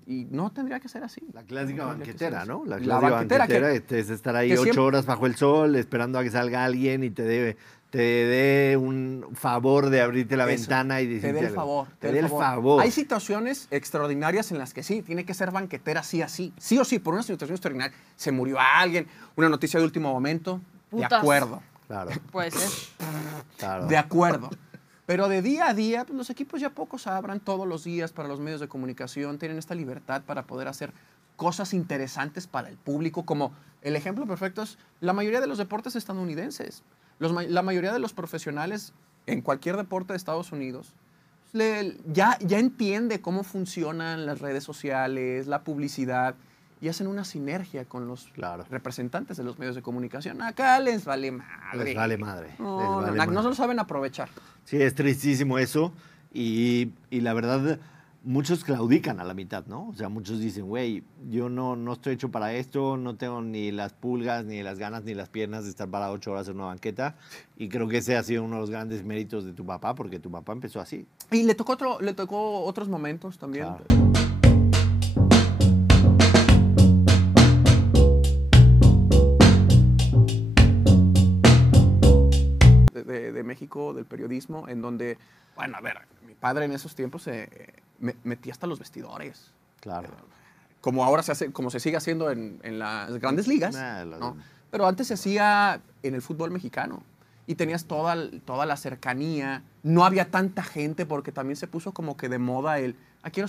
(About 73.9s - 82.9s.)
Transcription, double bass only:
73.99 F#1
74.44 F#1
75.17 F#1
75.60 F#2
75.90 F#1
76.04 F#1
76.49 F#1
76.77 F#2
77.07 F#2
77.36 E1
77.65 F#1
77.95 C#2
78.53 B1
78.82 F#1
79.11 C#2
79.40 F#1
79.69 B1
80.13 A1
80.57 F#1
80.86 F#2
81.15 F#2
81.45 E1
81.74 F#1
82.03 C#2
82.61 B1

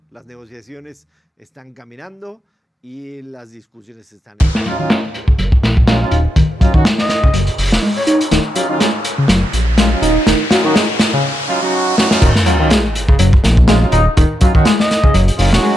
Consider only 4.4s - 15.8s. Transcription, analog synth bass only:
4.41 D#1
5.38 F#1
5.63 A#1
6.12 D#1
6.36 D#1
7.34 F#1
7.58 F#1
7.72 D#1
8.32 D#1
9.29 F#1
9.53 A#1
10.02 D#1
10.27 D#1
12.22 D#1
13.20 F#1
13.44 A#1
13.93 D#1
14.17 D#1
15.15 F#1
15.39 F#1
15.53 D#1

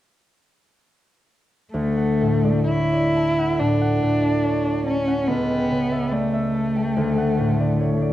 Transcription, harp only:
1.74 D2
1.97 F#5
2.21 A2
2.45 D5
2.69 C#5
2.93 D5
3.16 A5
3.38 F#5
3.60 A2
3.81 F#5
4.02 A2
4.22 D5
4.44 C#5
4.65 D5
4.87 A5
5.08 F#5
5.29 C#2
5.51 G5
5.71 C#3
5.92 E5
6.13 D5
6.33 E5
6.54 A5
6.76 G5
6.97 D2
7.18 F#5
7.39 A2
7.60 D5
7.80 C#5
8.02 D5

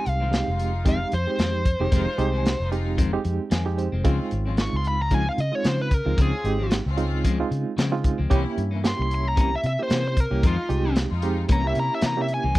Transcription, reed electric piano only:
Already playing: G#3 C4 D#4 G4
0.31 G#3 C4 D#4 G4
0.85 G#3 C4 D#4 G4
1.27 G#3 C4 D#4 G4
1.81 G#3 C4 D#4 G4
2.18 G#3 C4 D#4 G4
2.72 G#3 C4 D#4 G4
3.13 G#3 C4 D#4 G4
3.51 G#5
3.65 G#3 C4 D#4 G4
3.78 C5
4.04 G#3 C4 D#4 F4
4.58 G#3 C4 D#4 F4
5.11 G#3 C4 D#4 F4
5.52 G#3 C4 D#4 F4
6.06 G#3 C4 D#4 F4
6.45 G#3 C4 D#4 G4
6.97 G#3 C4 D#4 F4
7.40 G#3 C4 D#4 F4
7.92 G#3 C4 D#4 F4
8.30 A#3 C#4 E4 G4
8.84 A#3 C#4 E4 G4
9.37 A#3 C#4 E4 G4
9.79 A#3 C#4 E4 G4
10.30 A#3 C#4 E4 G4
10.69 G#3 C4 D#4 G4
11.23 G#3 C4 D#4 G4
11.64 A#3 C#4 E4 G4
12.17 A#3 C#4 E4 G4

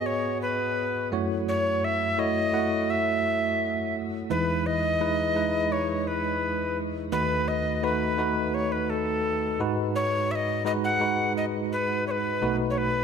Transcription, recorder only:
0.06 C#5
0.42 B4
1.48 C#5
1.84 E5
2.19 D#5
2.90 E5
4.30 B4
4.66 D#5
5.72 C#5
6.07 B4
7.12 B4
7.48 D#5
7.84 B4
8.54 C#5
8.72 B4
8.90 A4
9.96 C#5
10.31 E5
10.35 D#5
10.66 D#5
10.84 F#5
11.37 D#5
11.72 B4
12.07 B4 C#5
12.70 C#5
12.78 B4

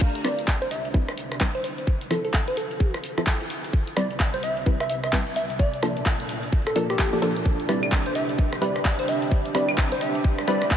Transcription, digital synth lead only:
0.25 D5
0.62 C5
0.71 E5
1.55 C5
1.64 C5
2.11 A4
2.25 A4
2.48 C5
2.57 A4
3.97 D5
4.34 C5
4.44 E5
4.81 E5
4.90 E5
5.04 E5
5.36 E5
5.60 D5
6.67 A4
6.90 G4
6.99 G4
7.13 G4
7.69 D5
8.06 C5
8.15 E5
8.62 D5
8.99 C5
9.09 E5
9.55 D5
9.92 C5
10.01 E5
10.48 D5

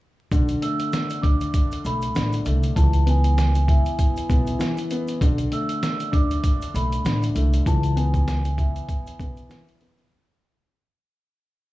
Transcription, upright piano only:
0.32 D3
0.62 A3
1.22 D4
1.85 A3
2.16 D3
2.45 A3
2.77 E3
3.06 B3
3.68 E4
4.29 B3
4.59 E3
4.91 B3
5.21 D3
5.51 A3
6.12 D4
6.75 A3
7.06 D3
7.35 A3
7.67 E3
7.96 B3
8.58 E4
9.19 B3
9.49 E3
9.81 B3

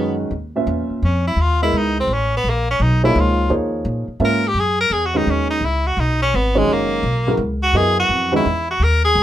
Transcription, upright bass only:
Already playing: F#2
0.31 D#2
0.67 E2
0.90 muted upright bass stroke
1.02 F2
1.36 D#2
1.72 C#2
2.07 A1
2.44 A#1
2.80 B1
3.15 C#2
3.50 D#2
3.85 A#2
4.08 muted upright bass stroke
4.20 G#2
4.54 F#2
4.90 E2
5.27 D#2
5.61 C#2
5.97 B1
6.34 G#1
6.68 F#1
7.03 B1
7.37 C#2
7.73 F#2
8.09 F2
8.46 E2
8.80 D#2
9.15 C#2

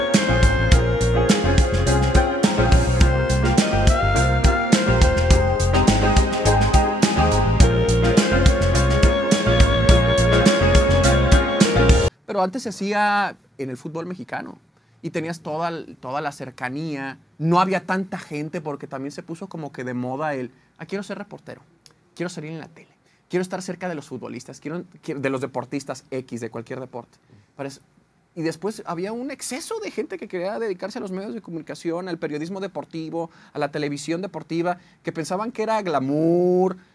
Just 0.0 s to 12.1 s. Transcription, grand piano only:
Already playing: A#3 C4 C#4 F4 G#4 A#4
0.27 C4 C#4 F4 G#4
0.71 C4 C#4 F4 G#4
1.14 C4 C#4 F4 G#4
1.44 C4 C#4 F4 G#4
1.86 C4 C#4 F4 G#4
2.15 C4 C#4 F4 G5
2.43 A#5
2.57 C4 C#4 F4 G#4 G#5
2.72 F5
2.99 A#3 C4 F4 G4
3.42 A#3 C4 F4 G4
3.71 A#3 C4 F4 G4
4.14 A#3 C4 F4 A#4
4.43 A#3 C4 F4 G4
4.86 A#3 C4 F4 G4
5.30 G#3 C4 D#4 G4
5.73 G#3 C4 D#4 G4
6.01 G#3 C4 D#4 G4
6.17 D#5
6.44 G#3 C4 D#4 G#4 G5
6.73 G#3 C4 D#4 G4 G5
7.02 G#5
7.16 G#3 C4 D#4 G4
7.31 A#5
7.59 G#3 C4 C#4 F4
8.02 G#3 C4 C#4 F4
8.30 G#3 C4 C#4 F4
8.73 G#3 C4 C#4 F4
9.02 G#3 A#3 C#4 F4
9.46 G#3 A#3 C#4 F4
9.89 G#3 A#3 C#4 F4
10.31 G#3 C4 C#4 F4
10.60 G#3 A#3 C#4 G#4
11.03 G#3 C4 C#4 F4
11.32 G#3 C4 C#4 F4
11.75 G#3 C4 C#4 F4

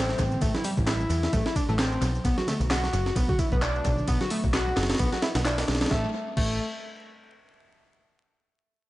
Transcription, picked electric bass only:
Already playing: A1
0.19 A1
0.41 A1
0.77 A1
1.10 E2
1.33 A1
1.68 A1
2.01 B1
2.25 B1
2.60 B1
2.93 F#1
3.16 B1
3.52 B1
3.85 B1
4.08 B1
4.44 B1
4.77 F#1
4.99 B1
5.35 B1
5.68 B1
5.91 A1
6.37 A1

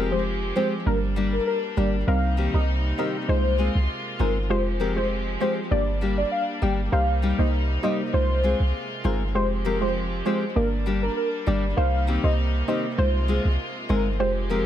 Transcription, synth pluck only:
0.12 F3 G#3 C4 G4
0.56 F3 G#3 C4 G4
0.86 G3 A#3 D4 A#4
1.77 G3 A#3 D4 A#4
2.07 G3 C4 D#4 A#4
2.54 G3 C4 D#4 A#4
2.98 G3 C4 D#4 A#4
3.29 G#3 D#4 F4 C5
4.20 G#3 D#4 F4 C5
4.50 G#3 F4 G4 C5
4.96 G#3 F4 G4 C5
5.41 G#3 F4 G4 C5
5.71 A#3 D4 G4 D5
6.62 A#3 D4 G4 D5
6.92 A#3 D#4 G4 C5
7.38 A#3 D#4 G4 C5
7.83 A#3 D#4 G4 C5
8.13 G#3 D#4 F4 C5
9.04 G#3 D#4 F4 C5
9.35 G#3 F4 G4 C5
9.81 G#3 F4 G4 C5
10.25 G#3 F4 G4 C5
10.56 A#3 D4 G4 D5
11.47 A#3 D4 G4 D5
11.77 A#3 D#4 G4 C5
12.23 A#3 D#4 G4 C5
12.68 A#3 D#4 G4 C5
12.98 G#3 D#4 F4 C5
13.89 G#3 D#4 F4 C5
14.19 G#3 F4 G4 C5

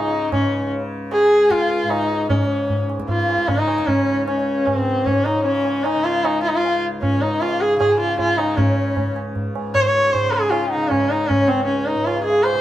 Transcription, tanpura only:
Already playing: C#2 G#2
0.00 C#3
0.60 C#3
1.21 C#2
1.83 G#2
2.29 G#2
2.90 C#3
3.51 C#3
4.12 C#2
4.74 G#2
5.33 C#3
5.95 C#3
6.55 C#2
7.16 G#2
7.75 C#3
8.36 C#3
8.95 C#2
9.53 G#2
10.13 C#3
10.75 C#3
11.35 C#2
11.95 G#2
12.54 C#3

